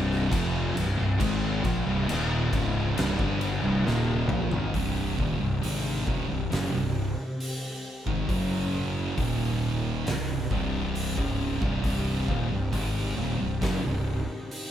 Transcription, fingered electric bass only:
Already playing: C1
0.32 F1
0.76 C1
0.99 C1
1.21 G#1
1.64 A#1
1.88 C1
2.10 D#1
2.53 C#1
2.98 C1
3.19 G1
3.64 C1
3.86 D#1
4.31 A#1
4.53 G#1
4.74 C1
5.18 D#1
5.41 C1
5.63 G#1
6.08 D#1
6.30 C1
6.52 F#1
6.75 C1
8.07 G#1
8.29 F#1
9.18 D#1
10.07 C1
10.51 C1
11.17 C#1
11.62 C1
11.84 C1
12.29 D#1
12.51 C1
12.73 G#1
13.18 D#1
13.41 C1
13.62 F#1
13.84 C1

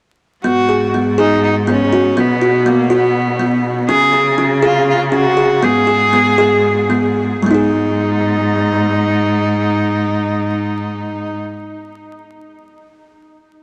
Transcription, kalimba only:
0.44 B3
0.69 G#4
0.94 B3
1.18 G#4
1.67 B3
1.93 F#4
2.17 B3
2.41 F#4
2.66 B3
2.90 F#4
3.39 B3
3.89 C#4
4.13 G#4
4.38 C#4
4.62 G#4
5.12 C#4
5.37 G#4
5.63 B3
5.87 G#4
6.13 B3
6.38 G#4
6.90 B3
7.42 G#3 B3
7.51 D#4 G#4

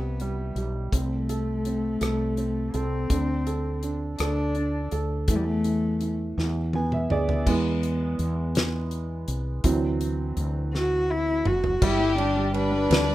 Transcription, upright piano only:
Already playing: D4 E4 G4
0.21 G3
0.58 G4
0.93 C4
1.29 A4
1.66 C4
2.01 A4
2.38 C4
2.74 A4
3.10 D4
3.47 A4
3.83 D4
4.20 A4
4.55 D4
4.92 A4
5.28 E3
5.65 E3
6.01 E3
6.38 E3
6.75 B3 G#5
6.93 E5
7.11 G#4 D5
7.47 E3 G#3 B3
9.64 E3 F#3 C4
11.82 G3
12.00 G3
12.18 G3
12.36 G3
12.54 G3
12.72 G3
12.90 D4
13.08 G3

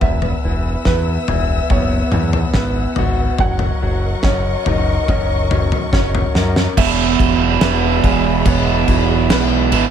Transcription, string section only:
Already playing: B4
0.02 E5 F#5 E6
3.41 A#4 D#5 C#6
6.79 G#4 E5 F#5 B5

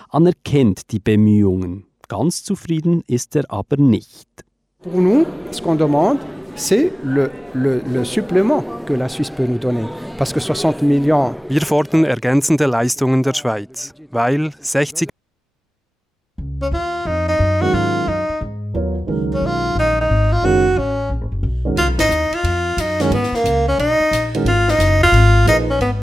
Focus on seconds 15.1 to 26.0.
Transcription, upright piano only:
17.61 D#3 F#3 G#3 C#4 A#4
18.74 F#3 B3 F4 A#4 C#5
19.07 D#3 F#3 G#3 C#4 A#4
20.43 D#3 G#3 C#4 F#4 A#4
21.65 D#3 G#3 C#4 F#4 A#4
23.00 D#3 G#3 C#4 F#4 A#4
24.35 D#3 G#3 C#4 F#4 A#4
25.47 F3 A#3 D#4 G#4 B4

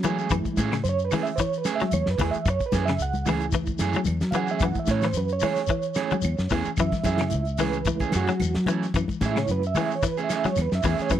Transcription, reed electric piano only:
Already playing: G#3 A3 C#4
0.30 G#3 A3 E4
0.84 C5
0.89 C#5
1.04 B4
1.23 E5
1.36 C5
1.40 C#5
1.58 B4
1.75 E5
1.94 C#5
2.10 B4
2.31 E5
2.50 C#5
2.66 B4
2.85 E5
3.02 F#5
3.26 G#3 A3 E4
4.31 F5
4.36 F#5
4.51 E5
4.62 G#3 A3 E4 F#5
4.79 E5
4.91 C#5
5.07 C5
5.17 B4
5.33 C#5
5.45 C#5
6.80 E5
7.04 G#3 A3 E4 E5
7.61 B4
7.86 G#3 A3 E4
8.16 F#4
9.23 G#3 A3 E4 E5
9.39 C#5
9.51 B4
9.67 E5
9.81 E5
9.95 C#5
10.08 B4
10.24 E5
10.36 E5
10.49 C#5
10.62 B4
10.75 E5
10.88 E5
11.02 C#5
11.13 B4

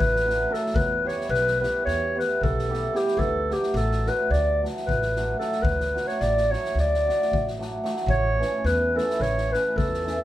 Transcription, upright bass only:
0.00 A1
0.74 E2
1.29 B1
1.87 E2
2.41 B1
3.17 D2
3.74 A1
4.30 D2
4.87 A1
5.63 D2
6.21 A1
6.75 D2
7.32 A1
8.06 A1
8.64 E2
9.20 A1
9.76 E2

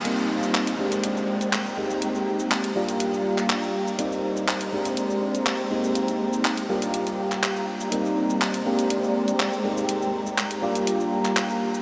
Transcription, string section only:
0.05 D#4 C5 A#5
0.79 G#3 D5 G5
2.76 G4 F5
3.99 D#4 C5
4.72 G#3 D5 G5
6.69 G4 F5 A#5
7.92 D#4 C5
8.66 G#3 D5 G5
9.64 A#5
10.63 G4 F5

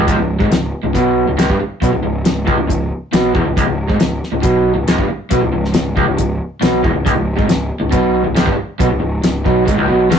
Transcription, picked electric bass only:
0.08 C#1
0.17 C#1
0.41 G#1
0.50 C#1
0.84 C#1
0.95 B1
1.27 C#1
1.38 C#1
1.50 G1
1.59 muted picked electric bass stroke
1.83 B1
1.92 C#1
2.02 C#1
2.26 C#1
2.48 C#1
2.58 C#1
2.70 C#1
3.14 B1
3.35 E1
3.46 C#1
3.57 C#1
3.68 C#1
3.89 G#1
3.99 C#1
4.32 C#1
4.44 B1
4.76 C#1
4.87 C#1
4.98 G1
5.10 muted picked electric bass stroke
5.32 B1
5.42 C#1
5.54 C#1
5.76 C#1
5.97 C#1
6.07 C#1
6.19 C#1
6.63 B1
6.85 E1
6.96 C#1
7.07 C#1
7.18 C#1
7.39 G#1
7.50 C#1
7.83 C#1
7.93 B1
8.27 C#1
8.37 C#1
8.47 G1
8.58 muted picked electric bass stroke
8.80 B1
8.91 C#1
9.02 C#1
9.46 B1
9.68 G#1
9.78 C#1
9.88 B1
10.11 E1

